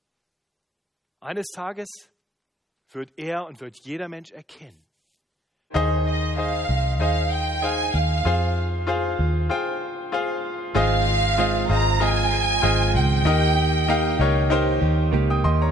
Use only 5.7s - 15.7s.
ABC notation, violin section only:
X:1
M:4/4
L:1/8
Q:"Swing 16ths" 1/4=96
K:Ab
V:1 name="Violin section"
z e f2 f g a f- | f z6 z | f3 b a3 g- | g4- g z3 |]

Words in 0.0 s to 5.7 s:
Eines Tages wird er und wird jeder Mensch erkennen,